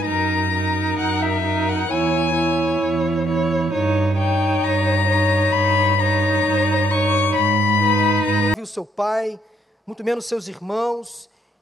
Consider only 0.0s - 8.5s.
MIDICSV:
0, 0, Header, 1, 5, 480
1, 0, Start_track
1, 0, Tempo, 917431
1, 32, Time_signature, 4, 2, 24, 8
1, 1952, Tempo, 902256
1, 4510, End_track
2, 0, Start_track
2, 0, Title_t, "Violin"
2, 0, Program_c, 0, 40
2, 30, Note_on_c, 0, 82, 60
2, 506, Note_off_c, 0, 82, 0
2, 517, Note_on_c, 0, 78, 58
2, 637, Note_on_c, 0, 76, 54
2, 645, Note_off_c, 0, 78, 0
2, 882, Note_on_c, 0, 78, 55
2, 890, Note_off_c, 0, 76, 0
2, 993, Note_on_c, 0, 80, 60
2, 1001, Note_off_c, 0, 78, 0
2, 1474, Note_off_c, 0, 80, 0
2, 2189, Note_on_c, 0, 79, 56
2, 2437, Note_on_c, 0, 82, 65
2, 2445, Note_off_c, 0, 79, 0
2, 2904, Note_on_c, 0, 83, 67
2, 2912, Note_off_c, 0, 82, 0
2, 3155, Note_on_c, 0, 82, 65
2, 3163, Note_off_c, 0, 83, 0
2, 3644, Note_on_c, 0, 85, 68
2, 3652, Note_off_c, 0, 82, 0
2, 3875, Note_off_c, 0, 85, 0
2, 3878, Note_on_c, 0, 83, 70
2, 4343, Note_off_c, 0, 83, 0
2, 4354, Note_on_c, 0, 82, 71
2, 4510, Note_off_c, 0, 82, 0
2, 4510, End_track
3, 0, Start_track
3, 0, Title_t, "Violin"
3, 0, Program_c, 1, 40
3, 44, Note_on_c, 1, 70, 35
3, 276, Note_off_c, 1, 70, 0
3, 280, Note_on_c, 1, 70, 37
3, 750, Note_off_c, 1, 70, 0
3, 766, Note_on_c, 1, 70, 43
3, 996, Note_off_c, 1, 70, 0
3, 999, Note_on_c, 1, 73, 36
3, 1232, Note_off_c, 1, 73, 0
3, 1236, Note_on_c, 1, 73, 39
3, 1706, Note_off_c, 1, 73, 0
3, 1714, Note_on_c, 1, 73, 38
3, 1945, Note_off_c, 1, 73, 0
3, 1948, Note_on_c, 1, 73, 40
3, 2183, Note_off_c, 1, 73, 0
3, 2186, Note_on_c, 1, 73, 43
3, 2660, Note_off_c, 1, 73, 0
3, 2681, Note_on_c, 1, 73, 45
3, 3153, Note_off_c, 1, 73, 0
3, 3168, Note_on_c, 1, 73, 44
3, 3641, Note_off_c, 1, 73, 0
3, 3654, Note_on_c, 1, 73, 45
3, 3885, Note_off_c, 1, 73, 0
3, 4120, Note_on_c, 1, 71, 48
3, 4510, Note_off_c, 1, 71, 0
3, 4510, End_track
4, 0, Start_track
4, 0, Title_t, "Viola"
4, 0, Program_c, 2, 41
4, 23, Note_on_c, 2, 63, 38
4, 265, Note_off_c, 2, 63, 0
4, 277, Note_on_c, 2, 63, 38
4, 749, Note_off_c, 2, 63, 0
4, 757, Note_on_c, 2, 63, 37
4, 990, Note_off_c, 2, 63, 0
4, 993, Note_on_c, 2, 64, 37
4, 1229, Note_off_c, 2, 64, 0
4, 1232, Note_on_c, 2, 64, 39
4, 1704, Note_off_c, 2, 64, 0
4, 1718, Note_on_c, 2, 64, 36
4, 1950, Note_off_c, 2, 64, 0
4, 1954, Note_on_c, 2, 63, 42
4, 2191, Note_off_c, 2, 63, 0
4, 2194, Note_on_c, 2, 63, 43
4, 2664, Note_off_c, 2, 63, 0
4, 2672, Note_on_c, 2, 63, 39
4, 3148, Note_off_c, 2, 63, 0
4, 3153, Note_on_c, 2, 63, 44
4, 3634, Note_off_c, 2, 63, 0
4, 3646, Note_on_c, 2, 63, 41
4, 3881, Note_off_c, 2, 63, 0
4, 4122, Note_on_c, 2, 63, 48
4, 4510, Note_off_c, 2, 63, 0
4, 4510, End_track
5, 0, Start_track
5, 0, Title_t, "Cello"
5, 0, Program_c, 3, 42
5, 36, Note_on_c, 3, 42, 46
5, 462, Note_off_c, 3, 42, 0
5, 514, Note_on_c, 3, 42, 44
5, 938, Note_off_c, 3, 42, 0
5, 996, Note_on_c, 3, 40, 46
5, 1419, Note_off_c, 3, 40, 0
5, 1476, Note_on_c, 3, 40, 45
5, 1897, Note_off_c, 3, 40, 0
5, 1952, Note_on_c, 3, 43, 52
5, 2378, Note_off_c, 3, 43, 0
5, 2432, Note_on_c, 3, 43, 52
5, 2856, Note_off_c, 3, 43, 0
5, 2911, Note_on_c, 3, 43, 56
5, 3344, Note_off_c, 3, 43, 0
5, 3398, Note_on_c, 3, 43, 51
5, 3827, Note_off_c, 3, 43, 0
5, 3885, Note_on_c, 3, 44, 62
5, 4301, Note_off_c, 3, 44, 0
5, 4354, Note_on_c, 3, 44, 55
5, 4510, Note_off_c, 3, 44, 0
5, 4510, End_track
0, 0, End_of_file